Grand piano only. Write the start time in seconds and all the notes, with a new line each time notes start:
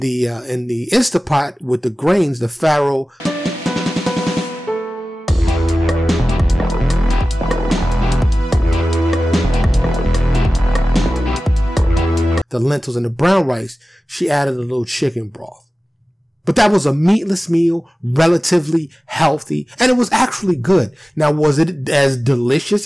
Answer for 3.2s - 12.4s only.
3.25 D4 D5
3.66 B3 B4
4.06 B3 B4
4.67 A3 A4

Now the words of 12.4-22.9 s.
the lentils and the brown rice, she added a little chicken broth. But that was a meatless meal, relatively healthy, and it was actually good. Now, was it as delicious